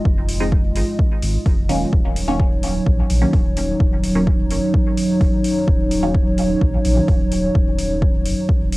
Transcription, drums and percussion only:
0.05 kick loud
0.29 open hi-hat medium
0.52 kick loud
0.75 open hi-hat medium
0.99 kick loud
1.22 open hi-hat medium
1.46 kick loud
1.46 open hi-hat soft
1.69 open hi-hat medium
1.93 kick loud
2.16 open hi-hat medium
2.40 kick loud
2.63 open hi-hat medium
2.86 kick loud
3.10 open hi-hat medium
3.33 kick loud
3.33 open hi-hat soft
3.57 open hi-hat medium
3.80 kick loud
4.04 open hi-hat medium
4.27 kick loud
4.50 open hi-hat medium
4.74 kick loud
4.97 open hi-hat medium
5.21 kick loud
5.21 open hi-hat soft
5.44 open hi-hat medium
5.68 kick loud
5.91 open hi-hat medium
6.15 kick loud
6.38 open hi-hat medium
6.61 kick loud
6.85 open hi-hat medium
7.08 kick loud
7.08 open hi-hat soft
7.32 open hi-hat medium
7.55 kick loud
7.79 open hi-hat medium
8.02 kick loud
8.26 open hi-hat medium
8.49 kick loud
8.72 open hi-hat medium

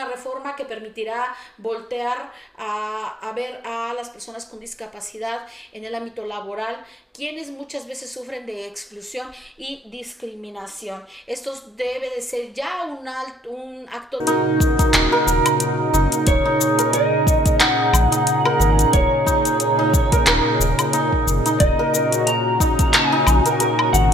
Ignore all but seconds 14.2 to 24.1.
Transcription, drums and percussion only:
14.27 closed hi-hat medium
14.27 cabasa soft
14.60 kick loud
14.60 cabasa medium
14.79 kick loud
14.79 closed hi-hat soft
14.79 cabasa soft
14.94 clap medium
14.94 closed hi-hat medium
14.94 cabasa soft
15.28 cabasa medium
15.46 closed hi-hat soft
15.46 cabasa soft
15.46 low woodblock medium
15.60 closed hi-hat medium
15.60 cabasa soft
15.94 cabasa medium
16.12 closed hi-hat soft
16.12 cabasa soft
16.27 kick loud
16.27 closed hi-hat medium
16.27 cabasa soft
16.61 cabasa medium
16.79 closed hi-hat soft
16.79 cabasa soft
16.93 closed hi-hat medium
16.93 cabasa soft
17.27 kick loud
17.27 cabasa medium
17.46 kick loud
17.46 closed hi-hat soft
17.46 cabasa soft
17.60 clap medium
17.60 closed hi-hat medium
17.60 cabasa soft
17.94 cabasa medium
17.94 low woodblock medium
18.12 closed hi-hat soft
18.12 cabasa soft
18.27 closed hi-hat medium
18.27 cabasa soft
18.45 low woodblock medium
18.61 cabasa medium
18.79 closed hi-hat soft
18.79 cabasa medium
18.93 kick loud
18.93 closed hi-hat medium
18.93 cabasa soft
19.27 kick medium
19.27 cabasa medium
19.45 closed hi-hat soft
19.45 cabasa soft
19.60 closed hi-hat medium
19.60 cabasa soft
19.94 kick loud
19.94 cabasa medium
20.12 kick loud
20.12 closed hi-hat soft
20.12 cabasa soft
20.26 clap medium
20.26 closed hi-hat medium
20.26 cabasa soft
20.61 cabasa medium
20.79 closed hi-hat soft
20.79 cabasa soft
20.79 low woodblock medium
20.93 closed hi-hat medium
20.93 cabasa soft
21.12 kick medium
21.28 cabasa medium
21.46 closed hi-hat soft
21.46 cabasa soft
21.60 kick loud
21.60 closed hi-hat medium
21.60 cabasa soft
21.94 cabasa medium
22.12 closed hi-hat soft
22.12 cabasa soft
22.27 closed hi-hat medium
22.27 cabasa soft
22.60 kick loud
22.60 cabasa medium
22.79 kick loud
22.79 closed hi-hat soft
22.79 cabasa soft
22.94 clap medium
22.94 closed hi-hat medium
22.94 cabasa soft
23.27 cabasa medium
23.27 low woodblock medium
23.46 closed hi-hat soft
23.46 cabasa soft
23.60 closed hi-hat medium
23.60 cabasa soft
23.79 low woodblock medium
23.94 cabasa medium

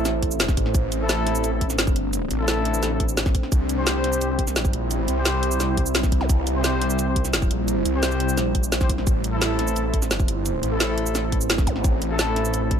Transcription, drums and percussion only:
0.05 snare soft
0.05 closed hi-hat medium
0.05 shaker soft
0.22 kick medium
0.22 closed hi-hat loud
0.31 shaker medium
0.40 snare loud
0.40 closed hi-hat medium
0.40 shaker soft
0.49 kick loud
0.49 snare medium
0.49 shaker soft
0.57 kick medium
0.57 closed hi-hat loud
0.66 snare soft
0.75 kick loud
0.75 closed hi-hat medium
0.75 shaker soft
0.92 closed hi-hat medium
0.92 shaker soft
1.09 snare loud
1.09 closed hi-hat medium
1.09 shaker soft
1.27 snare soft
1.27 closed hi-hat medium
1.35 shaker medium
1.44 closed hi-hat medium
1.44 shaker soft
1.61 kick medium
1.61 closed hi-hat medium
1.70 snare soft
1.70 shaker medium
1.79 snare loud
1.79 closed hi-hat medium
1.79 shaker soft
1.87 kick loud
1.87 shaker soft
1.96 closed hi-hat medium
2.13 closed hi-hat medium
2.13 shaker soft
2.31 closed hi-hat medium
2.31 shaker soft
2.48 snare loud
2.48 closed hi-hat medium
2.48 shaker soft
2.65 closed hi-hat medium
2.74 shaker medium
2.83 snare soft
2.83 closed hi-hat medium
2.83 shaker soft
3.00 kick medium
3.00 closed hi-hat medium
3.09 shaker medium
3.17 snare loud
3.17 closed hi-hat medium
3.17 shaker soft
3.26 kick loud
3.26 snare soft
3.26 shaker soft
3.35 kick medium
3.35 closed hi-hat medium
3.43 snare soft
3.52 kick loud
3.52 closed hi-hat medium
3.52 shaker soft
3.69 closed hi-hat medium
3.69 shaker soft
3.87 snare loud
3.87 closed hi-hat medium
3.87 shaker soft
4.04 snare soft
4.04 closed hi-hat medium
4.13 shaker medium
4.21 closed hi-hat medium
4.21 shaker soft
4.39 kick medium
4.39 closed hi-hat medium
4.47 snare soft
4.47 shaker medium
4.56 snare loud
4.56 closed hi-hat medium
4.56 shaker medium
4.65 kick loud
4.65 shaker soft
4.73 closed hi-hat medium
4.91 closed hi-hat medium
4.91 shaker medium
5.08 closed hi-hat medium
5.08 shaker soft
5.25 snare loud
5.25 closed hi-hat medium
5.25 shaker medium
5.43 closed hi-hat medium
5.51 shaker medium
5.60 snare soft
5.60 closed hi-hat medium
5.60 shaker medium
5.77 kick medium
5.77 closed hi-hat medium
5.86 shaker medium
5.95 snare loud
5.95 closed hi-hat medium
5.95 shaker medium
6.03 kick loud
6.03 snare soft
6.03 shaker soft
6.12 kick medium
6.12 closed hi-hat loud
6.21 snare soft
6.29 kick loud
6.29 closed hi-hat medium
6.29 shaker medium
6.47 closed hi-hat medium
6.47 shaker soft
6.64 snare loud
6.64 closed hi-hat medium
6.64 shaker medium
6.82 snare soft
6.82 closed hi-hat medium
6.90 shaker medium
6.99 closed hi-hat medium
6.99 shaker medium
7.16 kick medium
7.16 closed hi-hat loud
7.25 snare soft
7.25 shaker medium
7.33 snare loud
7.33 closed hi-hat medium
7.33 shaker medium
7.42 kick loud
7.42 shaker soft
7.51 closed hi-hat loud
7.68 closed hi-hat medium
7.68 shaker medium
7.85 closed hi-hat loud
7.85 shaker soft
8.03 snare loud
8.03 closed hi-hat medium
8.03 shaker medium
8.11 shaker soft
8.20 closed hi-hat loud
8.29 shaker medium
8.38 snare soft
8.38 closed hi-hat medium
8.38 shaker soft
8.55 kick medium
8.55 closed hi-hat loud
8.64 shaker medium
8.72 snare loud
8.72 closed hi-hat medium
8.72 shaker medium
8.81 kick loud
8.81 snare soft
8.81 shaker soft
8.90 kick medium
8.90 closed hi-hat loud
8.98 snare soft
9.07 kick loud
9.07 closed hi-hat medium
9.07 shaker soft
9.24 closed hi-hat medium
9.24 shaker soft
9.42 snare loud
9.42 closed hi-hat medium
9.42 shaker soft
9.59 snare soft
9.59 closed hi-hat loud
9.68 shaker medium
9.76 closed hi-hat medium
9.76 shaker soft
9.94 kick medium
9.94 closed hi-hat loud
10.02 snare soft
10.02 shaker medium
10.11 snare loud
10.11 closed hi-hat medium
10.11 shaker soft
10.20 kick loud
10.20 shaker soft
10.28 closed hi-hat loud
10.46 closed hi-hat medium
10.46 shaker soft
10.63 closed hi-hat medium
10.63 shaker soft
10.80 snare loud
10.80 closed hi-hat medium
10.80 shaker soft
10.98 closed hi-hat loud
11.06 shaker medium
11.15 snare soft
11.15 closed hi-hat medium
11.15 shaker soft
11.32 kick medium
11.32 closed hi-hat medium
11.41 shaker medium
11.50 snare loud
11.50 closed hi-hat medium
11.50 shaker soft
11.58 kick loud
11.58 snare medium
11.58 shaker soft
11.67 kick medium
11.67 closed hi-hat loud
11.76 snare soft
11.84 kick loud
11.84 closed hi-hat medium
11.84 shaker soft
12.02 closed hi-hat medium
12.02 shaker soft
12.19 snare loud
12.19 closed hi-hat medium
12.19 shaker soft
12.36 snare soft
12.36 closed hi-hat medium
12.45 shaker medium
12.54 closed hi-hat medium
12.54 shaker soft
12.71 kick medium
12.71 closed hi-hat medium

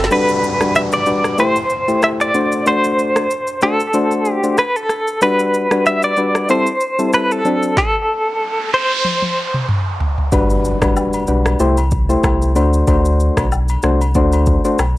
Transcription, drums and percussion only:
0.04 snare loud
0.11 shaker medium
0.29 shaker medium
0.44 shaker soft
0.61 cross-stick loud
0.61 shaker soft
0.75 shaker medium
0.92 shaker medium
1.06 shaker soft
1.24 cross-stick medium
1.24 shaker soft
1.38 shaker medium
1.56 shaker medium
1.70 shaker soft
1.88 shaker medium
2.02 cross-stick medium
2.02 shaker medium
2.21 shaker soft
2.34 shaker medium
2.52 shaker soft
2.66 shaker medium
2.84 shaker soft
2.99 shaker soft
3.16 cross-stick loud
3.16 shaker soft
3.31 shaker medium
3.47 shaker soft
3.61 cross-stick medium
3.61 shaker soft
3.80 shaker soft
3.94 shaker medium
4.11 shaker medium
4.25 shaker soft
4.44 shaker medium
4.58 cross-stick medium
4.58 shaker medium
4.76 shaker soft
4.89 cross-stick medium
4.89 shaker medium
5.07 shaker soft
5.21 shaker medium
5.39 shaker soft
5.54 shaker soft
5.71 cross-stick loud
5.71 shaker soft
5.86 shaker medium
6.03 shaker medium
6.17 shaker soft
6.35 cross-stick loud
6.35 shaker soft
6.49 shaker medium
6.67 shaker medium
6.81 shaker soft
6.99 shaker medium
7.13 cross-stick medium
7.13 shaker medium
7.31 shaker soft
7.45 shaker medium
7.63 shaker soft
7.77 kick loud
7.77 snare medium
9.05 high tom medium
9.22 high tom medium
9.54 mid tom medium
9.69 mid tom medium
10.00 floor tom medium
10.18 floor tom medium
10.32 kick loud
10.32 high agogo medium
10.32 shaker medium
10.50 shaker soft
10.65 shaker medium
10.82 kick medium
10.82 cross-stick loud
10.82 high agogo medium
10.82 shaker medium
10.97 low woodblock medium
10.97 shaker medium
11.13 high agogo medium
11.13 shaker medium
11.27 shaker soft
11.46 cross-stick loud
11.46 high agogo medium
11.46 shaker soft
11.60 shaker medium
11.77 high agogo medium
11.77 shaker medium
11.91 kick medium
11.91 shaker soft
12.10 shaker medium
12.24 kick medium
12.24 cross-stick loud
12.24 high agogo medium
12.24 low woodblock medium
12.24 shaker medium
12.42 shaker medium
12.56 high agogo medium
12.56 shaker medium
12.73 shaker soft
12.87 kick loud
12.87 high agogo medium
12.87 shaker medium
13.05 shaker medium
13.20 shaker medium
13.37 kick medium
13.37 cross-stick loud
13.37 high agogo medium
13.37 shaker medium
13.52 low woodblock medium
13.52 shaker medium
13.68 high agogo medium
13.68 shaker medium
13.83 cross-stick medium
13.83 shaker soft
14.01 high agogo medium
14.01 shaker soft
14.15 kick loud
14.15 shaker medium
14.32 high agogo medium
14.32 shaker medium
14.46 kick medium
14.46 shaker medium
14.65 shaker medium
14.79 cross-stick medium
14.79 high agogo medium
14.79 low woodblock medium
14.79 shaker medium

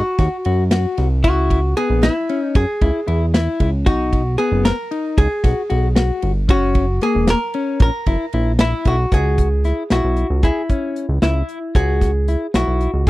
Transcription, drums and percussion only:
0.18 kick medium
0.18 snare soft
0.18 ride medium
0.45 ride medium
0.71 snare loud
0.71 ride medium
0.98 snare soft
0.98 ride medium
1.24 kick loud
1.24 ride medium
1.50 kick medium
1.50 ride medium
1.77 ride medium
2.03 snare loud
2.03 ride medium
2.29 ride medium
2.55 kick loud
2.55 ride medium
2.81 kick medium
2.81 ride medium
3.08 ride medium
3.34 snare loud
3.34 ride medium
3.60 kick medium
3.60 ride medium
3.86 kick loud
3.86 ride medium
4.13 kick medium
4.13 ride medium
4.39 ride medium
4.65 snare loud
4.65 ride medium
4.91 ride medium
5.18 kick loud
5.18 ride medium
5.44 kick medium
5.44 snare soft
5.44 ride medium
5.70 ride medium
5.96 snare loud
5.96 ride medium
6.22 ride medium
6.49 kick loud
6.49 ride medium
6.75 kick medium
6.75 ride medium
7.01 snare soft
7.01 ride medium
7.27 snare loud
7.27 ride medium
7.54 ride medium
7.80 kick loud
7.80 ride medium
8.06 kick medium
8.06 ride medium
8.33 ride medium
8.59 snare loud
8.59 ride medium
8.85 kick medium
8.85 ride medium
9.12 kick medium
9.12 closed hi-hat medium
9.38 kick medium
9.38 closed hi-hat medium
9.64 snare soft
9.64 closed hi-hat medium
9.90 snare loud
9.90 closed hi-hat medium
10.17 closed hi-hat medium
10.43 kick loud
10.43 closed hi-hat medium
10.69 kick medium
10.69 closed hi-hat medium
10.96 closed hi-hat medium
11.22 snare medium
11.22 closed hi-hat medium
11.49 closed hi-hat soft
11.75 kick medium
11.75 closed hi-hat medium
12.01 kick medium
12.01 snare soft
12.01 closed hi-hat medium
12.28 closed hi-hat medium
12.54 snare loud
12.54 closed hi-hat medium
12.81 closed hi-hat medium

